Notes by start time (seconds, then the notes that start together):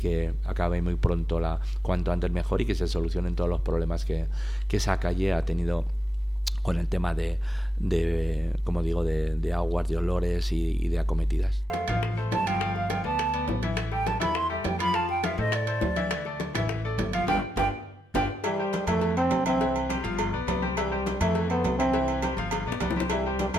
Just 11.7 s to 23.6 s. Already playing: F2 A3 A4 C5 F5
11.73 high bongo, high conga, high timbale, low timbale
11.88 A1 F3 F4 F5, high bongo, high conga, low conga, high timbale
12.03 high bongo, high conga
12.17 A3 A4 C5, high conga
12.31 G1 A5, high bongo, low bongo, high conga, high timbale, low timbale
12.46 F3 F4 F5 G5, high bongo, high conga, high timbale
12.60 F3 F4 F5, high bongo, high conga
12.76 F5, high bongo, high conga
12.90 F3 F4 F5 G5, high bongo, high conga, high timbale, low timbale
13.04 D2 B3 B4 D5 A5, high bongo, high conga
13.19 high bongo, high conga, high timbale
13.33 B3 B4 D5, high conga, high timbale
13.48 A1, high bongo, low bongo, high conga, low timbale
13.62 E3 E4 E5, high bongo, high conga, high timbale
13.77 high bongo, high conga, high timbale
13.92 G3 G4 A4 G5, high bongo, high conga
14.06 A5, high bongo, high conga, high timbale, low timbale
14.20 E2 E3 E4 E5 B5, high bongo, high conga, low conga, high timbale
14.35 C6, high bongo, high conga
14.50 G3 G4 A4 E5, high conga
14.64 F2 G5, high bongo, low bongo, high conga, high timbale, low timbale
14.79 F3 F4 F5 B5, high bongo, high conga, high timbale
14.93 F3 F4 F5 A5, high bongo
15.09 G5, high bongo, high conga
15.23 F3 F4 E5 F5, high bongo, high conga, high timbale, low timbale
15.38 A2 A3 A4 C5 D#5, high bongo, high conga
15.52 D5, high bongo, high conga, high timbale
15.67 A3 A4 C5, high conga, high timbale
15.81 D2, high bongo, low bongo, high conga, low timbale
15.96 E3 E4 E5, high bongo, high conga, high timbale
16.11 high bongo, high conga, high timbale
16.25 A3 A4 D5, high bongo, high conga
16.40 high bongo, high conga, high timbale, low timbale
16.54 A1 E3 E4 E5, high bongo, high conga, low conga, high timbale
16.69 high bongo, high conga, low conga
16.85 A3 A4 D5, high conga
16.98 G1, high bongo, low bongo, high conga, high timbale, low timbale
17.13 F3 F4 F5, high bongo, high conga, high timbale
17.27 G1 D4 F4 G4 G5, high bongo, low conga, high timbale
17.56 G1 D4 F4 G4 G5, high bongo, low conga, high timbale
18.14 G1 D4 F4 G4 G5, high bongo, low conga, high timbale
18.44 E3 G3 E4 E5, cowbell, high conga, low agogo
18.59 G3 G4 C5, high conga
18.73 cowbell, high conga, low timbale, low agogo
18.87 F2 E3 A3 E4 E5, cowbell, high conga, low conga, low agogo
19.01 cowbell, high conga
19.17 A3 C4 A4 C5, high conga, low agogo
19.31 C2, cowbell, high conga, low timbale, low agogo
19.46 E3 C4 E4 E5, high conga, low agogo
19.60 E3 E4 E5, cowbell, high conga
19.76 high conga, low agogo
19.89 G3 G4 C5, cowbell, high conga, low timbale, low agogo
20.03 G1 F3 F4 F5, cowbell, high conga
20.19 cowbell, high conga, low agogo
20.33 B1 B3 B4 D5, high conga
20.47 C2 B3 B4 D5, cowbell, high conga, low timbale, low agogo
20.62 G3 G4 C5, high conga
20.77 E3 G3 E4 E5, cowbell, high conga, low agogo
20.92 G3 G4 C5, high conga
21.06 cowbell, high conga, low timbale, low agogo
21.21 F2 E3 A3 E4 E5, cowbell, high conga, low conga, low agogo
21.35 cowbell, high conga
21.50 A3 B3 A4 C5, low agogo
21.64 C2, cowbell, high conga, low timbale, low agogo
21.78 E3 C4 E4 E5, high conga, low agogo
21.93 E3 E4 E5, cowbell, high conga
22.08 high conga, low agogo
22.22 G3 G4 C5, cowbell, high conga, low timbale, low agogo
22.37 G1 F3 F4 F5, cowbell, high conga
22.51 cowbell, high bongo, high conga, low agogo
22.66 B1 B3 B4 D5, high conga
22.72 high bongo
22.80 C2 B3 B4 D5, cowbell, high conga, low timbale, low agogo
22.91 low bongo
22.96 G3 G4 C5, high conga
23.00 low bongo
23.10 E3 G3 E4 E5, cowbell, high conga, low agogo
23.25 G3 G4 C5, high conga
23.39 G3, cowbell, high conga, low timbale, low agogo
23.54 F2, cowbell, high conga, low conga, low agogo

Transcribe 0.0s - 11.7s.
que acabe muy pronto, la cuanto antes mejor y que se solucionen todos los problemas que, que esa calle ha tenido con el tema de, de como digo, de, aguas, de olores y, de acometidas.